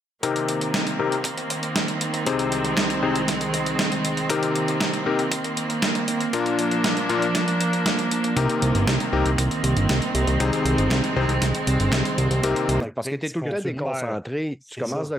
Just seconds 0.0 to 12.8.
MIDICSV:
0, 0, Header, 1, 5, 480
1, 0, Start_track
1, 0, Key_signature, -3, "minor"
1, 0, Tempo, 508475
1, 218, Time_signature, 4, 2, 24, 8
1, 12087, End_track
2, 0, Start_track
2, 0, Title_t, "Electric grand piano"
2, 0, Program_c, 0, 2
2, 217, Note_on_c, 0, 48, 80
2, 217, Note_on_c, 0, 60, 72
2, 217, Note_on_c, 0, 63, 75
2, 217, Note_on_c, 0, 70, 89
2, 218, Note_on_c, 0, 67, 72
2, 909, Note_off_c, 0, 48, 0
2, 909, Note_off_c, 0, 60, 0
2, 909, Note_off_c, 0, 63, 0
2, 909, Note_off_c, 0, 70, 0
2, 910, Note_off_c, 0, 67, 0
2, 938, Note_on_c, 0, 48, 80
2, 938, Note_on_c, 0, 60, 75
2, 938, Note_on_c, 0, 63, 74
2, 938, Note_on_c, 0, 67, 74
2, 938, Note_on_c, 0, 70, 87
2, 1083, Note_off_c, 0, 48, 0
2, 1083, Note_off_c, 0, 60, 0
2, 1083, Note_off_c, 0, 63, 0
2, 1083, Note_off_c, 0, 67, 0
2, 1083, Note_off_c, 0, 70, 0
2, 2138, Note_on_c, 0, 48, 81
2, 2138, Note_on_c, 0, 68, 74
2, 2139, Note_on_c, 0, 60, 75
2, 2139, Note_on_c, 0, 63, 70
2, 2139, Note_on_c, 0, 72, 86
2, 2829, Note_off_c, 0, 48, 0
2, 2830, Note_off_c, 0, 60, 0
2, 2830, Note_off_c, 0, 63, 0
2, 2830, Note_off_c, 0, 68, 0
2, 2830, Note_off_c, 0, 72, 0
2, 2856, Note_on_c, 0, 48, 79
2, 2856, Note_on_c, 0, 60, 73
2, 2857, Note_on_c, 0, 63, 74
2, 2857, Note_on_c, 0, 68, 74
2, 2857, Note_on_c, 0, 72, 88
2, 3002, Note_off_c, 0, 48, 0
2, 3002, Note_off_c, 0, 60, 0
2, 3002, Note_off_c, 0, 63, 0
2, 3003, Note_off_c, 0, 68, 0
2, 3003, Note_off_c, 0, 72, 0
2, 4057, Note_on_c, 0, 70, 89
2, 4058, Note_on_c, 0, 48, 80
2, 4058, Note_on_c, 0, 60, 74
2, 4058, Note_on_c, 0, 63, 76
2, 4058, Note_on_c, 0, 67, 73
2, 4749, Note_off_c, 0, 48, 0
2, 4749, Note_off_c, 0, 60, 0
2, 4749, Note_off_c, 0, 63, 0
2, 4749, Note_off_c, 0, 67, 0
2, 4749, Note_off_c, 0, 70, 0
2, 4777, Note_on_c, 0, 63, 72
2, 4777, Note_on_c, 0, 70, 87
2, 4778, Note_on_c, 0, 48, 78
2, 4778, Note_on_c, 0, 60, 73
2, 4778, Note_on_c, 0, 67, 74
2, 4923, Note_off_c, 0, 48, 0
2, 4923, Note_off_c, 0, 60, 0
2, 4923, Note_off_c, 0, 63, 0
2, 4923, Note_off_c, 0, 67, 0
2, 4923, Note_off_c, 0, 70, 0
2, 5976, Note_on_c, 0, 46, 80
2, 5976, Note_on_c, 0, 58, 73
2, 5976, Note_on_c, 0, 62, 76
2, 5976, Note_on_c, 0, 65, 73
2, 5976, Note_on_c, 0, 70, 90
2, 6668, Note_off_c, 0, 46, 0
2, 6668, Note_off_c, 0, 58, 0
2, 6668, Note_off_c, 0, 65, 0
2, 6669, Note_off_c, 0, 62, 0
2, 6669, Note_off_c, 0, 70, 0
2, 6696, Note_on_c, 0, 46, 80
2, 6696, Note_on_c, 0, 58, 72
2, 6696, Note_on_c, 0, 65, 74
2, 6696, Note_on_c, 0, 70, 88
2, 6697, Note_on_c, 0, 62, 75
2, 6842, Note_off_c, 0, 46, 0
2, 6842, Note_off_c, 0, 58, 0
2, 6842, Note_off_c, 0, 65, 0
2, 6842, Note_off_c, 0, 70, 0
2, 6843, Note_off_c, 0, 62, 0
2, 7896, Note_on_c, 0, 48, 81
2, 7896, Note_on_c, 0, 60, 75
2, 7896, Note_on_c, 0, 63, 74
2, 7896, Note_on_c, 0, 70, 88
2, 7897, Note_on_c, 0, 67, 74
2, 8588, Note_off_c, 0, 48, 0
2, 8589, Note_off_c, 0, 60, 0
2, 8589, Note_off_c, 0, 63, 0
2, 8589, Note_off_c, 0, 67, 0
2, 8589, Note_off_c, 0, 70, 0
2, 8616, Note_on_c, 0, 48, 78
2, 8616, Note_on_c, 0, 67, 76
2, 8617, Note_on_c, 0, 60, 75
2, 8617, Note_on_c, 0, 63, 75
2, 8617, Note_on_c, 0, 70, 91
2, 8762, Note_off_c, 0, 48, 0
2, 8762, Note_off_c, 0, 67, 0
2, 8763, Note_off_c, 0, 60, 0
2, 8763, Note_off_c, 0, 63, 0
2, 8763, Note_off_c, 0, 70, 0
2, 9817, Note_on_c, 0, 63, 75
2, 9818, Note_on_c, 0, 48, 81
2, 9818, Note_on_c, 0, 60, 76
2, 9818, Note_on_c, 0, 72, 92
2, 9819, Note_on_c, 0, 68, 74
2, 10509, Note_off_c, 0, 60, 0
2, 10509, Note_off_c, 0, 63, 0
2, 10509, Note_off_c, 0, 72, 0
2, 10510, Note_off_c, 0, 48, 0
2, 10510, Note_off_c, 0, 68, 0
2, 10538, Note_on_c, 0, 48, 80
2, 10538, Note_on_c, 0, 68, 74
2, 10539, Note_on_c, 0, 60, 75
2, 10539, Note_on_c, 0, 63, 73
2, 10539, Note_on_c, 0, 72, 91
2, 10683, Note_off_c, 0, 48, 0
2, 10683, Note_off_c, 0, 68, 0
2, 10684, Note_off_c, 0, 60, 0
2, 10684, Note_off_c, 0, 63, 0
2, 10684, Note_off_c, 0, 72, 0
2, 11739, Note_on_c, 0, 48, 80
2, 11739, Note_on_c, 0, 60, 76
2, 11739, Note_on_c, 0, 63, 74
2, 11739, Note_on_c, 0, 67, 74
2, 11739, Note_on_c, 0, 70, 88
2, 12087, Note_off_c, 0, 48, 0
2, 12087, Note_off_c, 0, 60, 0
2, 12087, Note_off_c, 0, 63, 0
2, 12087, Note_off_c, 0, 67, 0
2, 12087, Note_off_c, 0, 70, 0
2, 12087, End_track
3, 0, Start_track
3, 0, Title_t, "String section"
3, 0, Program_c, 1, 48
3, 219, Note_on_c, 1, 51, 75
3, 219, Note_on_c, 1, 58, 67
3, 219, Note_on_c, 1, 60, 83
3, 2120, Note_off_c, 1, 58, 0
3, 2135, Note_on_c, 1, 36, 74
3, 2136, Note_on_c, 1, 56, 66
3, 4038, Note_off_c, 1, 36, 0
3, 4038, Note_off_c, 1, 56, 0
3, 4059, Note_on_c, 1, 58, 72
3, 5941, Note_off_c, 1, 51, 0
3, 5941, Note_off_c, 1, 60, 0
3, 5978, Note_on_c, 1, 53, 74
3, 5978, Note_on_c, 1, 62, 84
3, 7879, Note_off_c, 1, 53, 0
3, 7879, Note_off_c, 1, 62, 0
3, 7900, Note_on_c, 1, 51, 77
3, 7901, Note_on_c, 1, 60, 84
3, 9781, Note_off_c, 1, 58, 0
3, 9814, Note_on_c, 1, 56, 70
3, 11701, Note_off_c, 1, 51, 0
3, 11717, Note_off_c, 1, 56, 0
3, 11735, Note_on_c, 1, 51, 78
3, 11736, Note_on_c, 1, 58, 70
3, 12087, Note_off_c, 1, 51, 0
3, 12087, Note_off_c, 1, 58, 0
3, 12087, Note_off_c, 1, 60, 0
3, 12087, End_track
4, 0, Start_track
4, 0, Title_t, "Analog synth bass"
4, 0, Program_c, 2, 38
4, 7897, Note_on_c, 2, 36, 99
4, 8002, Note_off_c, 2, 36, 0
4, 8138, Note_on_c, 2, 36, 92
4, 8243, Note_off_c, 2, 36, 0
4, 8258, Note_on_c, 2, 31, 77
4, 8363, Note_off_c, 2, 31, 0
4, 8377, Note_on_c, 2, 36, 100
4, 8482, Note_off_c, 2, 36, 0
4, 8617, Note_on_c, 2, 36, 93
4, 8722, Note_off_c, 2, 36, 0
4, 8737, Note_on_c, 2, 36, 80
4, 8842, Note_off_c, 2, 36, 0
4, 8857, Note_on_c, 2, 36, 94
4, 8962, Note_off_c, 2, 36, 0
4, 9096, Note_on_c, 2, 36, 94
4, 9201, Note_off_c, 2, 36, 0
4, 9217, Note_on_c, 2, 31, 78
4, 9322, Note_off_c, 2, 31, 0
4, 9347, Note_on_c, 2, 36, 101
4, 9447, Note_off_c, 2, 36, 0
4, 9577, Note_on_c, 2, 36, 88
4, 9682, Note_off_c, 2, 36, 0
4, 9696, Note_on_c, 2, 36, 79
4, 9802, Note_off_c, 2, 36, 0
4, 9821, Note_on_c, 2, 36, 99
4, 9924, Note_off_c, 2, 36, 0
4, 10056, Note_on_c, 2, 36, 90
4, 10161, Note_off_c, 2, 36, 0
4, 10175, Note_on_c, 2, 31, 77
4, 10281, Note_off_c, 2, 31, 0
4, 10293, Note_on_c, 2, 36, 100
4, 10400, Note_off_c, 2, 36, 0
4, 10536, Note_on_c, 2, 36, 91
4, 10641, Note_off_c, 2, 36, 0
4, 10656, Note_on_c, 2, 36, 81
4, 10761, Note_off_c, 2, 36, 0
4, 10778, Note_on_c, 2, 36, 98
4, 10882, Note_off_c, 2, 36, 0
4, 11017, Note_on_c, 2, 36, 93
4, 11122, Note_off_c, 2, 36, 0
4, 11136, Note_on_c, 2, 31, 78
4, 11242, Note_off_c, 2, 31, 0
4, 11250, Note_on_c, 2, 36, 96
4, 11358, Note_off_c, 2, 36, 0
4, 11497, Note_on_c, 2, 36, 91
4, 11602, Note_off_c, 2, 36, 0
4, 11618, Note_on_c, 2, 36, 78
4, 11722, Note_off_c, 2, 36, 0
4, 11741, Note_on_c, 2, 36, 100
4, 11844, Note_off_c, 2, 36, 0
4, 11975, Note_on_c, 2, 36, 93
4, 12081, Note_off_c, 2, 36, 0
4, 12087, End_track
5, 0, Start_track
5, 0, Title_t, "Drums"
5, 219, Note_on_c, 9, 36, 118
5, 219, Note_on_c, 9, 42, 91
5, 313, Note_off_c, 9, 42, 0
5, 314, Note_off_c, 9, 36, 0
5, 339, Note_on_c, 9, 42, 39
5, 433, Note_off_c, 9, 42, 0
5, 458, Note_on_c, 9, 42, 61
5, 552, Note_off_c, 9, 42, 0
5, 580, Note_on_c, 9, 42, 38
5, 674, Note_off_c, 9, 42, 0
5, 699, Note_on_c, 9, 36, 90
5, 699, Note_on_c, 9, 38, 110
5, 699, Note_on_c, 9, 42, 94
5, 793, Note_off_c, 9, 38, 0
5, 793, Note_off_c, 9, 42, 0
5, 794, Note_off_c, 9, 36, 0
5, 819, Note_on_c, 9, 42, 37
5, 913, Note_off_c, 9, 42, 0
5, 1058, Note_on_c, 9, 42, 36
5, 1153, Note_off_c, 9, 42, 0
5, 1171, Note_on_c, 9, 36, 120
5, 1179, Note_on_c, 9, 42, 88
5, 1266, Note_off_c, 9, 36, 0
5, 1273, Note_off_c, 9, 42, 0
5, 1298, Note_on_c, 9, 42, 37
5, 1393, Note_off_c, 9, 42, 0
5, 1418, Note_on_c, 9, 42, 66
5, 1513, Note_off_c, 9, 42, 0
5, 1538, Note_on_c, 9, 42, 39
5, 1632, Note_off_c, 9, 42, 0
5, 1658, Note_on_c, 9, 38, 108
5, 1658, Note_on_c, 9, 42, 90
5, 1659, Note_on_c, 9, 36, 90
5, 1753, Note_off_c, 9, 36, 0
5, 1753, Note_off_c, 9, 38, 0
5, 1753, Note_off_c, 9, 42, 0
5, 1778, Note_on_c, 9, 42, 38
5, 1872, Note_off_c, 9, 42, 0
5, 1898, Note_on_c, 9, 42, 66
5, 1992, Note_off_c, 9, 42, 0
5, 2018, Note_on_c, 9, 42, 39
5, 2112, Note_off_c, 9, 42, 0
5, 2138, Note_on_c, 9, 42, 87
5, 2146, Note_on_c, 9, 36, 121
5, 2232, Note_off_c, 9, 42, 0
5, 2241, Note_off_c, 9, 36, 0
5, 2258, Note_on_c, 9, 42, 39
5, 2352, Note_off_c, 9, 42, 0
5, 2378, Note_on_c, 9, 42, 61
5, 2473, Note_off_c, 9, 42, 0
5, 2497, Note_on_c, 9, 42, 37
5, 2592, Note_off_c, 9, 42, 0
5, 2612, Note_on_c, 9, 36, 104
5, 2619, Note_on_c, 9, 38, 114
5, 2619, Note_on_c, 9, 42, 88
5, 2707, Note_off_c, 9, 36, 0
5, 2713, Note_off_c, 9, 38, 0
5, 2713, Note_off_c, 9, 42, 0
5, 2739, Note_on_c, 9, 42, 36
5, 2833, Note_off_c, 9, 42, 0
5, 2979, Note_on_c, 9, 42, 37
5, 3073, Note_off_c, 9, 42, 0
5, 3097, Note_on_c, 9, 38, 59
5, 3097, Note_on_c, 9, 42, 88
5, 3106, Note_on_c, 9, 36, 105
5, 3192, Note_off_c, 9, 38, 0
5, 3192, Note_off_c, 9, 42, 0
5, 3200, Note_off_c, 9, 36, 0
5, 3218, Note_on_c, 9, 42, 37
5, 3313, Note_off_c, 9, 42, 0
5, 3340, Note_on_c, 9, 42, 62
5, 3434, Note_off_c, 9, 42, 0
5, 3459, Note_on_c, 9, 42, 37
5, 3553, Note_off_c, 9, 42, 0
5, 3578, Note_on_c, 9, 36, 109
5, 3578, Note_on_c, 9, 38, 112
5, 3578, Note_on_c, 9, 42, 87
5, 3672, Note_off_c, 9, 36, 0
5, 3673, Note_off_c, 9, 38, 0
5, 3673, Note_off_c, 9, 42, 0
5, 3699, Note_on_c, 9, 42, 37
5, 3793, Note_off_c, 9, 42, 0
5, 3820, Note_on_c, 9, 42, 62
5, 3914, Note_off_c, 9, 42, 0
5, 3939, Note_on_c, 9, 42, 36
5, 4034, Note_off_c, 9, 42, 0
5, 4055, Note_on_c, 9, 36, 114
5, 4059, Note_on_c, 9, 42, 83
5, 4149, Note_off_c, 9, 36, 0
5, 4153, Note_off_c, 9, 42, 0
5, 4179, Note_on_c, 9, 42, 37
5, 4274, Note_off_c, 9, 42, 0
5, 4300, Note_on_c, 9, 42, 58
5, 4394, Note_off_c, 9, 42, 0
5, 4420, Note_on_c, 9, 42, 36
5, 4514, Note_off_c, 9, 42, 0
5, 4536, Note_on_c, 9, 36, 110
5, 4538, Note_on_c, 9, 38, 121
5, 4538, Note_on_c, 9, 42, 82
5, 4630, Note_off_c, 9, 36, 0
5, 4633, Note_off_c, 9, 38, 0
5, 4633, Note_off_c, 9, 42, 0
5, 4659, Note_on_c, 9, 42, 36
5, 4754, Note_off_c, 9, 42, 0
5, 4899, Note_on_c, 9, 42, 34
5, 4993, Note_off_c, 9, 42, 0
5, 5018, Note_on_c, 9, 36, 123
5, 5019, Note_on_c, 9, 42, 83
5, 5112, Note_off_c, 9, 36, 0
5, 5113, Note_off_c, 9, 42, 0
5, 5140, Note_on_c, 9, 42, 36
5, 5234, Note_off_c, 9, 42, 0
5, 5259, Note_on_c, 9, 42, 60
5, 5353, Note_off_c, 9, 42, 0
5, 5379, Note_on_c, 9, 42, 37
5, 5474, Note_off_c, 9, 42, 0
5, 5496, Note_on_c, 9, 36, 113
5, 5499, Note_on_c, 9, 38, 117
5, 5499, Note_on_c, 9, 42, 82
5, 5591, Note_off_c, 9, 36, 0
5, 5593, Note_off_c, 9, 38, 0
5, 5593, Note_off_c, 9, 42, 0
5, 5618, Note_on_c, 9, 42, 35
5, 5713, Note_off_c, 9, 42, 0
5, 5739, Note_on_c, 9, 42, 60
5, 5833, Note_off_c, 9, 42, 0
5, 5858, Note_on_c, 9, 42, 36
5, 5952, Note_off_c, 9, 42, 0
5, 5978, Note_on_c, 9, 42, 84
5, 5982, Note_on_c, 9, 36, 120
5, 6073, Note_off_c, 9, 42, 0
5, 6077, Note_off_c, 9, 36, 0
5, 6098, Note_on_c, 9, 42, 36
5, 6193, Note_off_c, 9, 42, 0
5, 6218, Note_on_c, 9, 42, 56
5, 6313, Note_off_c, 9, 42, 0
5, 6338, Note_on_c, 9, 42, 35
5, 6433, Note_off_c, 9, 42, 0
5, 6459, Note_on_c, 9, 38, 118
5, 6459, Note_on_c, 9, 42, 83
5, 6461, Note_on_c, 9, 36, 93
5, 6553, Note_off_c, 9, 38, 0
5, 6553, Note_off_c, 9, 42, 0
5, 6555, Note_off_c, 9, 36, 0
5, 6578, Note_on_c, 9, 42, 34
5, 6673, Note_off_c, 9, 42, 0
5, 6698, Note_on_c, 9, 42, 33
5, 6792, Note_off_c, 9, 42, 0
5, 6819, Note_on_c, 9, 42, 34
5, 6913, Note_off_c, 9, 42, 0
5, 6937, Note_on_c, 9, 36, 111
5, 6939, Note_on_c, 9, 38, 59
5, 6939, Note_on_c, 9, 42, 78
5, 7031, Note_off_c, 9, 36, 0
5, 7033, Note_off_c, 9, 38, 0
5, 7033, Note_off_c, 9, 42, 0
5, 7059, Note_on_c, 9, 42, 36
5, 7154, Note_off_c, 9, 42, 0
5, 7179, Note_on_c, 9, 42, 58
5, 7274, Note_off_c, 9, 42, 0
5, 7299, Note_on_c, 9, 42, 34
5, 7393, Note_off_c, 9, 42, 0
5, 7418, Note_on_c, 9, 38, 115
5, 7418, Note_on_c, 9, 42, 81
5, 7419, Note_on_c, 9, 36, 109
5, 7513, Note_off_c, 9, 38, 0
5, 7513, Note_off_c, 9, 42, 0
5, 7514, Note_off_c, 9, 36, 0
5, 7540, Note_on_c, 9, 42, 34
5, 7634, Note_off_c, 9, 42, 0
5, 7660, Note_on_c, 9, 42, 58
5, 7754, Note_off_c, 9, 42, 0
5, 7779, Note_on_c, 9, 42, 36
5, 7874, Note_off_c, 9, 42, 0
5, 7897, Note_on_c, 9, 36, 108
5, 7899, Note_on_c, 9, 42, 85
5, 7992, Note_off_c, 9, 36, 0
5, 7993, Note_off_c, 9, 42, 0
5, 8019, Note_on_c, 9, 42, 37
5, 8114, Note_off_c, 9, 42, 0
5, 8139, Note_on_c, 9, 42, 57
5, 8234, Note_off_c, 9, 42, 0
5, 8260, Note_on_c, 9, 42, 35
5, 8354, Note_off_c, 9, 42, 0
5, 8377, Note_on_c, 9, 36, 95
5, 8378, Note_on_c, 9, 38, 113
5, 8378, Note_on_c, 9, 42, 82
5, 8471, Note_off_c, 9, 36, 0
5, 8473, Note_off_c, 9, 38, 0
5, 8473, Note_off_c, 9, 42, 0
5, 8499, Note_on_c, 9, 42, 34
5, 8593, Note_off_c, 9, 42, 0
5, 8738, Note_on_c, 9, 42, 35
5, 8832, Note_off_c, 9, 42, 0
5, 8858, Note_on_c, 9, 36, 112
5, 8859, Note_on_c, 9, 42, 83
5, 8952, Note_off_c, 9, 36, 0
5, 8953, Note_off_c, 9, 42, 0
5, 8979, Note_on_c, 9, 42, 35
5, 9074, Note_off_c, 9, 42, 0
5, 9099, Note_on_c, 9, 42, 62
5, 9194, Note_off_c, 9, 42, 0
5, 9219, Note_on_c, 9, 42, 36
5, 9313, Note_off_c, 9, 42, 0
5, 9339, Note_on_c, 9, 38, 110
5, 9339, Note_on_c, 9, 42, 84
5, 9347, Note_on_c, 9, 36, 103
5, 9433, Note_off_c, 9, 38, 0
5, 9433, Note_off_c, 9, 42, 0
5, 9442, Note_off_c, 9, 36, 0
5, 9459, Note_on_c, 9, 42, 35
5, 9553, Note_off_c, 9, 42, 0
5, 9579, Note_on_c, 9, 42, 60
5, 9674, Note_off_c, 9, 42, 0
5, 9699, Note_on_c, 9, 42, 37
5, 9794, Note_off_c, 9, 42, 0
5, 9819, Note_on_c, 9, 42, 85
5, 9821, Note_on_c, 9, 36, 105
5, 9914, Note_off_c, 9, 42, 0
5, 9916, Note_off_c, 9, 36, 0
5, 9940, Note_on_c, 9, 42, 37
5, 10035, Note_off_c, 9, 42, 0
5, 10059, Note_on_c, 9, 42, 59
5, 10153, Note_off_c, 9, 42, 0
5, 10179, Note_on_c, 9, 42, 36
5, 10274, Note_off_c, 9, 42, 0
5, 10293, Note_on_c, 9, 36, 90
5, 10300, Note_on_c, 9, 38, 109
5, 10300, Note_on_c, 9, 42, 86
5, 10388, Note_off_c, 9, 36, 0
5, 10394, Note_off_c, 9, 38, 0
5, 10394, Note_off_c, 9, 42, 0
5, 10420, Note_on_c, 9, 42, 36
5, 10514, Note_off_c, 9, 42, 0
5, 10659, Note_on_c, 9, 42, 36
5, 10753, Note_off_c, 9, 42, 0
5, 10778, Note_on_c, 9, 36, 100
5, 10779, Note_on_c, 9, 38, 55
5, 10779, Note_on_c, 9, 42, 82
5, 10872, Note_off_c, 9, 36, 0
5, 10873, Note_off_c, 9, 38, 0
5, 10873, Note_off_c, 9, 42, 0
5, 10899, Note_on_c, 9, 42, 38
5, 10993, Note_off_c, 9, 42, 0
5, 11019, Note_on_c, 9, 42, 61
5, 11114, Note_off_c, 9, 42, 0
5, 11138, Note_on_c, 9, 42, 36
5, 11232, Note_off_c, 9, 42, 0
5, 11250, Note_on_c, 9, 36, 87
5, 11258, Note_on_c, 9, 38, 106
5, 11258, Note_on_c, 9, 42, 86
5, 11344, Note_off_c, 9, 36, 0
5, 11352, Note_off_c, 9, 38, 0
5, 11352, Note_off_c, 9, 42, 0
5, 11379, Note_on_c, 9, 42, 36
5, 11473, Note_off_c, 9, 42, 0
5, 11499, Note_on_c, 9, 42, 61
5, 11594, Note_off_c, 9, 42, 0
5, 11620, Note_on_c, 9, 42, 37
5, 11714, Note_off_c, 9, 42, 0
5, 11738, Note_on_c, 9, 42, 91
5, 11741, Note_on_c, 9, 36, 103
5, 11833, Note_off_c, 9, 42, 0
5, 11835, Note_off_c, 9, 36, 0
5, 11859, Note_on_c, 9, 42, 38
5, 11954, Note_off_c, 9, 42, 0
5, 11979, Note_on_c, 9, 42, 62
5, 12074, Note_off_c, 9, 42, 0
5, 12087, End_track
0, 0, End_of_file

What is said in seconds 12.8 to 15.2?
avec parce que tu es tout le temps déconcentré. Tu commences ça.